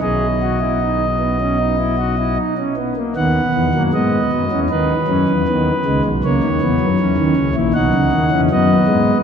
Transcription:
<<
  \new Staff \with { instrumentName = "Pipe organ" } { \time 4/4 \key b \major \tempo 4 = 78 << { dis''2.~ dis''8 r8 | fis''4 dis''4 b'2 | cis''2 fis''4 dis''4 | } \\ { gis'8 fis'16 e'16 dis'8 b16 cis'16 dis'16 e'16 fis'16 e'16 dis'16 cis'16 b16 ais16 | b8. ais16 b8. cis'16 dis'8 cis'8 b8 gis8 | ais8 b8 cis'8. e'16 dis'8. cis'16 b4 | } >> }
  \new Staff \with { instrumentName = "Pipe organ" } { \clef bass \time 4/4 \key b \major <b,, b,>2.~ <b,, b,>8 r8 | <dis, dis>8 <e, e>16 <fis, fis>16 <gis, gis>8 <fis, fis>16 <e, e>16 <dis, dis>8 <fis, fis>16 <e, e>16 <dis, dis>8 <cis, cis>16 <b,, b,>16 | <cis, cis>16 <dis, dis>16 <e, e>16 <fis, fis>16 <e, e>16 <dis, dis>16 <cis, cis>16 <ais,, ais,>16 <b,, b,>16 <cis, cis>16 <dis, dis>16 <e, e>16 <fis, fis>8 <gis, gis>8 | }
>>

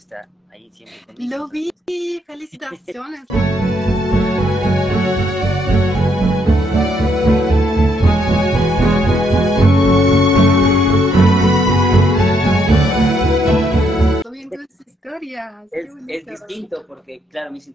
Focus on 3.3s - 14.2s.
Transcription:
<<
  \new Staff \with { instrumentName = "Violin section" } { \time 3/4 \key fis \minor \tempo 4 = 115 a''2 gis''4 | fis''2 gis''4 | fis''2 a''4 | gis''2 gis''4 |
cis'''2. | b''2 a''8 gis''8 | fis''4. e''8 fis''4 | }
  \new Staff \with { instrumentName = "Violin section" } { \time 3/4 \key fis \minor cis''8 b'8 a'8 cis''8 b'8 cis''8~ | cis''4 d''8 cis''8 b'4 | a'8 d''8 b'4 a'4 | cis''4 b'8 cis''8 b'4 |
a'2 gis'8 a'8 | b'8 a'8 gis'4 cis''4 | d''8 b'4. a'4 | }
  \new Staff \with { instrumentName = "Viola section" } { \time 3/4 \key fis \minor << { fis'2.~ | fis'2. | e'2. | fis'2. |
fis'2.~ | fis'2. | e'2. | } \\ { a8 a8 a8 a8 a8 a8 | a8 a8 a8 a8 a8 a8 | a8 a8 a8 a8 a8 a8 | gis8 gis8 gis8 gis8 gis8 gis8 |
a8 a8 a8 a8 a8 a8 | a8 a8 a8 a8 a8 a8 | a8 a8 a8 a8 a8 a8 | } >> }
  \new Staff \with { instrumentName = "French horn section" } { \clef bass \time 3/4 \key fis \minor a2 gis4 | fis2 gis4 | fis2 a4 | gis2 gis4 |
cis'2. | b2 a8 gis8 | fis4. e8 fis4 | }
  \new Staff \with { instrumentName = "Cello section" } { \clef bass \time 3/4 \key fis \minor fis,8 fis,8 fis,8 fis,8 fis,8 fis,8 | fis,8 fis,8 fis,8 fis,8 fis,8 fis,8 | d,8 d,8 d,8 d,8 d,8 d,8 | e,8 e,8 e,8 e,8 e,8 e,8 |
fis,8 fis,8 fis,8 fis,8 fis,8 fis,8 | fis,8 fis,8 fis,8 fis,8 fis,8 fis,8 | d,8 d,8 d,8 d,8 d,8 d,8 | }
  \new Staff \with { instrumentName = "Double bass section" } { \clef bass \time 3/4 \key fis \minor fis,,8 fis,,8 fis,,8 fis,,8 fis,,8 fis,,8 | fis,,8 fis,,8 fis,,8 fis,,8 fis,,8 fis,,8 | d,8 d,8 d,8 d,8 d,8 d,8 | e,,8 e,,8 e,,8 e,,8 e,,8 e,,8 |
fis,,8 fis,,8 fis,,8 fis,,8 fis,,8 fis,,8 | fis,,8 fis,,8 fis,,8 fis,,8 fis,,8 fis,,8 | d,8 d,8 d,8 d,8 d,8 d,8 | }
>>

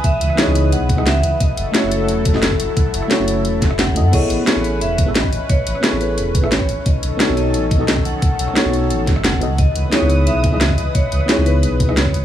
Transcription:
<<
  \new Staff \with { instrumentName = "Vibraphone" } { \time 4/4 \key a \lydian \tempo 4 = 176 e''4 dis''4 fis''4 e''4 | dis''4 cis''8 a'2~ a'8~ | a'2. fis''4 | dis''4 cis''4 e''4 dis''4 |
cis''4 r8 b'8 b'4 cis''4 | dis''4. dis''2 fis''8~ | fis''2~ fis''8 r8 fis''4 | dis''4 cis''4 e''4 dis''4 |
cis''4 r8 b'8 b'4 cis''4 | }
  \new Staff \with { instrumentName = "Analog synth pad" } { \time 4/4 \key a \lydian << { dis'''1 | e'1~ | e'1 | cis'1~ |
cis'1~ | cis'1~ | cis'1 | dis'''1~ |
dis'''1 | } \\ { <e b'>1 | <fis a'>1~ | <fis a'>1 | b'1~ |
b'1 | <dis a'>1~ | <dis a'>1 | <e b'>1~ |
<e b'>1 | } >> }
  \new Staff \with { instrumentName = "FM electric piano" } { \time 4/4 \key a \lydian r4 <b dis' e' gis' cis''>4.~ <b dis' e' gis' cis''>16 <b dis' e' gis' dis''>16 r4 | r4 <a cis' e' fis' cis''>4.~ <a cis' e' fis' cis''>16 <a cis' e' fis' dis''>16 r4 | r4 <a cis' e' fis' cis''>4.~ <a cis' e' fis' cis''>16 r8. <a cis' e' fis' dis''>16 r16 | <b e' gis' a' cis''>4 <b e' gis' a' cis''>4.~ <b e' gis' a' cis''>16 <b e' gis' a' e''>16 r4 |
r4 <b e' gis' a' cis''>4.~ <b e' gis' a' cis''>16 <b e' gis' a' e''>16 r4 | r4 <b dis' fis' a' cis''>4.~ <b dis' fis' a' cis''>16 <b dis' fis' a' dis''>16 r4 | r4 <b dis' fis' a' cis''>4.~ <b dis' fis' a' cis''>16 r8. <b dis' fis' a' dis''>16 r16 | r4 <b dis' e' gis' cis''>4.~ <b dis' e' gis' cis''>16 <b dis' e' gis' dis''>16 r4 |
r4 <b dis' e' gis' cis''>4.~ <b dis' e' gis' cis''>16 <b dis' e' gis' dis''>16 r4 | }
  \new Staff \with { instrumentName = "Sub bass" } { \clef bass \time 4/4 \key a \lydian r8 cis,16 r8 cis,8. b,,8. cis,8. cis,16 r16 | r8 fis,,16 r8 fis,,8. e,,8. fis,,8. fis,,16 r16 | r8 fis,,16 r8 fis,,8. e,,8. fis,,8. fis,8 | r8 a,,16 r8 a,,8. e,,8. a,,8. a,,16 r16 |
r8 a,,16 r8 a,,8. e,,8. a,,8. a,,16 r16 | r8 b,,16 r8 b,,8. a,,8. b,,8. b,,16 r16 | r8 b,,16 r8 b,,8. a,,8. fis,,8. cis,8~ | cis,16 r16 cis,16 r8 cis,8. b,,8. cis,8. cis,16 r16 |
r8 cis,16 r8 cis,8. b,,8. cis,8. cis,16 r16 | }
  \new DrumStaff \with { instrumentName = "Drums" } \drummode { \time 4/4 <hh bd>8 hh16 ss16 <hh sn>8 hh8 hh8 <hh bd>16 ss16 <hh sn>8 hh8 | <hh bd>8 hh8 <hh sn>8 hh8 hh8 <hh bd>16 sn16 <hh sn>16 bd16 hh8 | <hh bd>8 hh16 ss16 <hh sn>8 hh8 hh8 <hh bd sn>16 ss16 <hh sn>16 bd16 hh8 | <cymc hh bd>8 hh8 <hh sn>8 hho8 hh8 <hh bd>8 <hh sn>16 bd16 hho8 |
<hh bd>8 hh16 ss16 <hh sn>8 hho8 hh8 <hh bd>16 ss16 <hh sn>16 bd16 hho8 | <hh bd>8 hh8 <hh sn>8 hho8 hh8 <hh bd>8 <hh sn>16 bd16 hho8 | <hh bd>8 hh16 ss16 <hh sn>8 hho8 hh8 <hh bd sn>16 ss16 <hh sn>16 bd16 hho8 | <hh bd>8 hh8 <hh sn>8 hho8 hh8 <hh bd>8 <hh sn>16 bd16 hho8 |
<hh bd>8 hh16 ss16 <hh sn>8 hho8 hh8 <hh bd>16 ss16 <hh sn>16 bd16 hho8 | }
>>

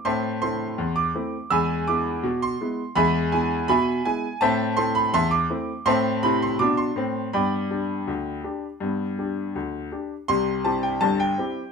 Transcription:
<<
  \new Staff \with { instrumentName = "Grand piano" } { \time 2/4 \key c \major \tempo 4 = 82 <e'' a'' c'''>8 c'''8. d'''8. | <gis'' b'' e'''>8 d'''8. c'''8. | <e'' gis'' b''>8 gis''8 <e'' gis'' b''>8 gis''8 | <c'' e'' a''>8 c'''16 b''16 <e'' a'' c'''>16 d'''8. |
<e'' a'' c'''>8 b''16 c'''16 d'''16 c'''8. | <d'' g'' b''>2~ | <d'' g'' b''>4 r4 | c'''8 a''16 g''16 a''16 g''8. | }
  \new Staff \with { instrumentName = "Grand piano" } { \time 2/4 \key c \major <a, c'>8 <a c' e'>8 e,8 <a c' e'>8 | <e, gis>8 <gis b e'>8 b,8 <gis b e'>8 | <e, gis>8 <gis b e'>8 b,8 <gis b e'>8 | <a, c'>8 <a c' e'>8 e,8 <a c' e'>8 |
<a, c'>8 <c e'>8 <b, d'>8 <a, c'>8 | <g, b>8 <d' g'>8 d,8 <d' g'>8 | <g, b>8 <d' g'>8 d,8 <d' g'>8 | <c, c>8 <c' e' g'>8 <g,, g,>8 <c' e' g'>8 | }
>>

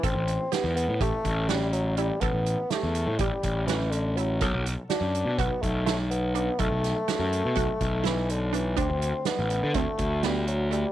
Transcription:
<<
  \new Staff \with { instrumentName = "Synth arpeggio sound" } { \time 9/8 \key a \dorian \tempo 4. = 82 a'4 g'4 g'4 fis'4 e'8 | a'4 g'4 g'4 fis'4 e'8 | a'4 fis'4 fis'4 e'4 d'8 | a'4 fis'4 fis'4 e'4 d'8 |
d'4 d'4 c'4 b4 a8 | }
  \new Staff \with { instrumentName = "Bassoon" } { \time 9/8 \key a \dorian c'4 b8 b8 a4 g8 fis8 g8 | b4 a4 g4 e8 d8 fis8~ | fis8 r8 d'4 b8 a8 a8 b8 b8 | a2. e8 d8 e8 |
c'4 b4 a4 g8 fis8 g8 | }
  \new Staff \with { instrumentName = "Picked electric bass" } { \clef bass \time 9/8 \key a \dorian a,,16 a,,8 r8 e,8 a,16 a,,16 r16 a,,2 | a,,16 a,,8 r8 e,8 a,16 a,,16 r16 a,,2 | b,,16 b,,8 r8 fis,8 b,16 b,,16 r16 b,,2 | b,,16 b,,8 r8 fis,8 b,16 b,,16 r16 b,,2 |
d,16 d,8 r8 a,,8 d16 d,16 r16 d,2 | }
  \new DrumStaff \with { instrumentName = "Drums" } \drummode { \time 9/8 <hh bd>8 hh8 <hh sn>8 hh8 <hh bd>8 <hh bd>8 <hh sn>8 hh8 hh8 | <hh bd>8 hh8 <hh sn>8 hh8 <hh bd>8 <hh bd>8 <hh sn>8 hh8 hh8 | <hh bd>8 hh8 <hh sn>8 hh8 <hh bd>8 <hh bd>8 <hh sn>8 hh8 hh8 | <hh bd>8 <hh sn>8 <hh sn>8 hh8 <hh bd>8 <hh bd>8 <hh sn>8 hh8 hh8 |
<hh bd>8 hh8 <hh sn>8 hh8 <hh bd>8 <hh bd>8 <hh sn>8 hh8 hh8 | }
>>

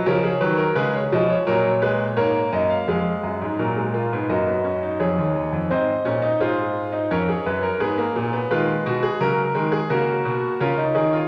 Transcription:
<<
  \new Staff \with { instrumentName = "Grand piano" } { \time 4/4 \key cis \dorian \tempo 4 = 85 << { cis''4 b'16 cis''16 dis''16 cis''16 ais'8 b'8 cis''8 dis''16 eis''16 | eis''2 dis''4 cis''4 | dis''4 bis'4 cis''2 | \key b \lydian b'2 ais'4 ais'8 gis'8 | } \\ { ais'16 gis'16 b'16 ais'16 gis'4 cis''4 ais'4 | gis'4 ais'8 eis'8 fis'4 gis'4 | bis'4 gis'4 ais'16 gis'16 b'16 ais'16 gis'4 | eis'8 fis'16 gis'16 ais'8. gis'16 fis'4 eis'16 dis'16 dis'16 eis'16 | } >> }
  \new Staff \with { instrumentName = "Grand piano" } { \clef bass \time 4/4 \key cis \dorian << { eis8 fis8 gis8 eis8 fis8 gis8 ais4 | gis4 fis16 gis16 ais16 b16 ais16 b16 cis'16 dis'4~ dis'16 | bis8 cis'16 dis'16 eis'8. dis'16 cis'4 b16 ais16 ais16 b16 | \key b \lydian gis4 fis8 gis8 ais4 cis'4 | } \\ { cis8 dis8 cis8 b,8 ais,4 gis,8 fis,8 | eis,8 fis,16 gis,16 ais,8. gis,16 fis,4 eis,16 dis,16 dis,16 eis,16 | gis,8 ais,8 gis,4 eis,8 fis,8 gis,8 ais,8 | dis8 b,8 cis8 dis8 cis8 b,8 cis8 dis8 | } >> }
>>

